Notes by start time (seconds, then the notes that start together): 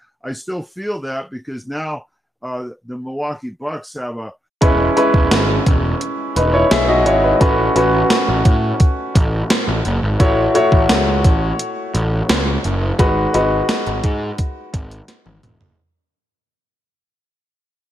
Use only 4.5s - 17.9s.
4.61 E1 G#3 C#4 E4 B4, kick, closed hi-hat
4.96 G#3 C#4 E4 B4, closed hi-hat
5.14 E1, kick
5.31 G#1, snare, closed hi-hat
5.66 E1, kick, closed hi-hat
6.01 closed hi-hat
6.36 E1 D#4 B4, closed hi-hat
6.54 E4 C#5
6.71 B1 G#4 E5, snare, closed hi-hat
6.89 F#4 D#5
7.06 G#1 E4 C#5, closed hi-hat
7.23 D#4 B4
7.40 A1 A3 C#4 F#4 B4, kick, closed hi-hat
7.75 A1 A3 C#4 F#4 B4, closed hi-hat
8.10 snare, closed hi-hat
8.28 A1
8.45 A2, kick, closed hi-hat
8.80 kick, closed hi-hat
9.15 A1, kick, closed hi-hat
9.50 snare, closed hi-hat
9.67 A1
9.85 F#1, closed hi-hat
10.02 G#1
10.19 A1 A3 E4 F#4 C#5, kick, closed hi-hat
10.54 A3 E4 F#4 C#5, closed hi-hat
10.72 A1, kick
10.89 C#2, snare, closed hi-hat
11.24 A1, kick, closed hi-hat
11.59 closed hi-hat
11.94 A1, closed hi-hat
12.29 C#2, snare, closed hi-hat
12.64 F#1, closed hi-hat
12.99 G#1 G#3 D#4 F#4 B4, kick, closed hi-hat
13.33 G#1 G#3 D#4 F#4 B4, closed hi-hat
13.69 snare, closed hi-hat
13.87 G#1, closed hi-hat
14.04 G#2, kick, closed hi-hat
14.38 kick, closed hi-hat
14.74 G#1, kick, closed hi-hat
14.91 closed hi-hat
15.08 snare, closed hi-hat
15.26 G#1, high tom
15.43 E1, closed hi-hat, mid tom
15.60 F#1, floor tom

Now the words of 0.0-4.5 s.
I still feel that because now the Milwaukee Bucks have a,